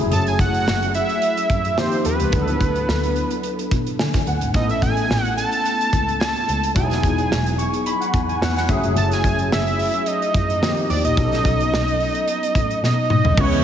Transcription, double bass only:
0.11 0.34 F#1 medium
0.39 0.62 F#1 medium
0.67 0.90 F#1 medium
1.50 1.73 F#2 medium
1.77 1.90 D#3 medium
2.05 2.18 D#2 medium
2.20 2.31 C#2 medium
2.33 2.56 D2 medium
2.60 2.84 D2 medium
2.88 3.12 D2 medium
3.71 3.95 B2 medium
3.99 4.12 D3 medium
4.27 4.39 D2 medium
4.41 4.52 G#1 medium
4.54 4.78 A1 medium
4.82 5.05 A1 medium
5.10 5.33 A1 medium
5.93 6.29 C#2 medium
6.48 6.71 C#2 medium
6.76 6.99 E1 medium
7.03 7.26 E1 medium
7.31 7.54 E1 medium
8.14 8.37 E2 medium
8.41 8.54 E2 medium
8.69 8.81 F#1 medium
8.84 8.94 F1 medium
8.96 9.19 F#1 loud
9.24 9.47 F#1 medium
9.51 9.74 F#1 medium
10.35 10.58 F#2 medium
10.61 10.74 D#3 medium
10.89 11.02 D#2 medium
11.04 11.15 A#1 medium
11.17 11.40 B1 medium
11.45 11.68 B1 medium
11.72 11.95 B1 medium
12.55 12.78 A2 medium
12.82 12.95 B2 medium
13.10 13.23 B2 medium
13.25 13.36 C2 medium
13.38 13.61 C#2 loud

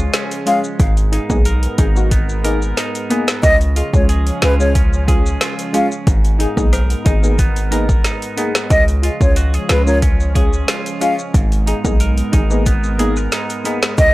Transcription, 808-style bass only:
0.80 1.19 G#1 loud
1.30 1.67 B1 medium
1.79 2.73 G#1 loud
3.43 3.82 C#2 loud
3.94 4.31 C#2 medium
4.42 5.37 C#2 medium
6.07 6.46 G#1 loud
6.57 6.95 B1 medium
7.06 8.01 G#1 loud
8.70 9.10 C#2 loud
9.21 9.58 C#2 medium
9.69 10.64 C#2 medium
11.34 11.73 G#1 loud
11.85 12.22 B1 medium
12.33 13.28 G#1 loud
13.98 14.13 C#2 loud

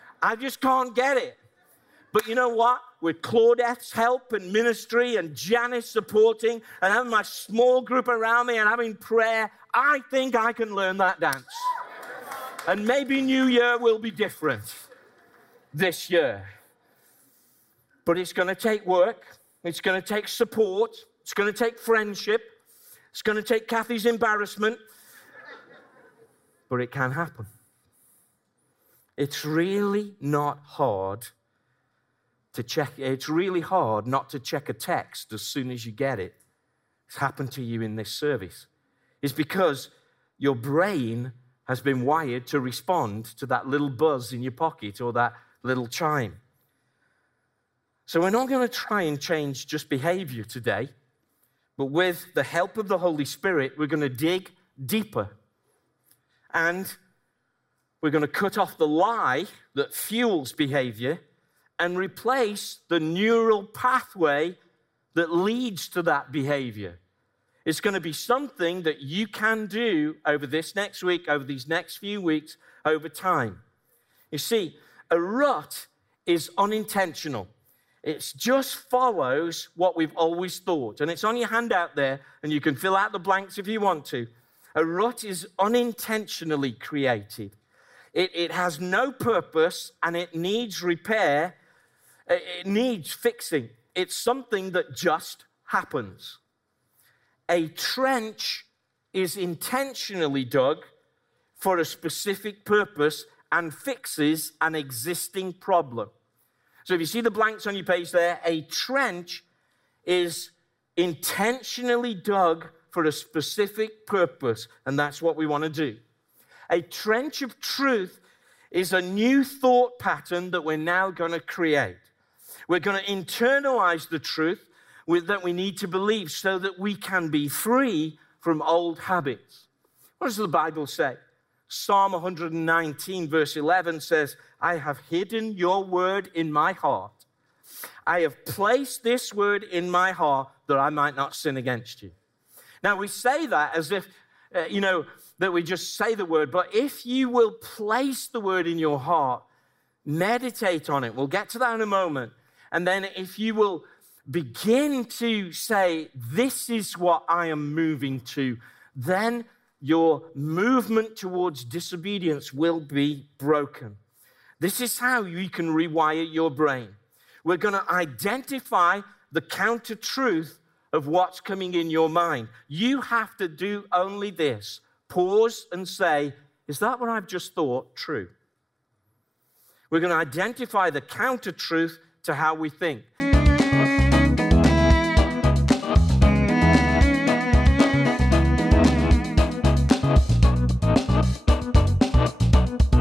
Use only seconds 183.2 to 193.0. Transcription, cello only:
183.20 183.35 C#4 medium
183.33 183.61 D4 loud
183.60 184.11 C#4 loud
184.11 184.23 C#4 loud
184.37 184.49 B3 medium
184.64 185.39 E4 loud
186.22 186.51 G#3 loud
186.49 187.02 B3 loud
187.01 187.28 C#4 loud
187.27 187.68 B3 loud
187.66 188.07 C#4 loud
188.06 188.18 B3 loud
188.19 189.86 B3 medium

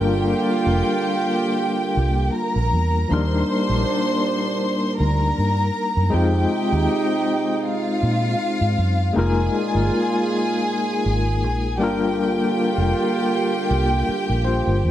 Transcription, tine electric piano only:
0.00 2.67 G3 medium
0.00 2.68 A#3 medium
0.00 2.69 D4 medium
0.00 2.69 F4 medium
0.00 2.70 A#4 medium
3.08 3.16 F3 medium
3.08 6.09 A#3 medium
3.08 6.09 D4 medium
3.08 6.10 D#4 medium
3.13 6.11 G3 medium
3.13 6.10 A#4 medium
6.10 9.10 G#3 medium
6.10 9.11 C4 medium
6.10 9.12 D#4 medium
6.14 9.12 F4 medium
6.14 9.13 C5 medium
9.13 11.75 G#3 medium
9.13 11.76 A#3 medium
9.13 11.77 D#4 medium
9.17 11.78 F4 medium
9.17 11.78 A#4 medium
11.78 14.78 G3 medium
11.78 14.79 A#3 medium
11.78 14.80 D4 medium
11.82 14.46 F4 medium
11.82 14.81 A#4 medium
14.45 14.90 F4 medium
14.45 14.90 C5 medium

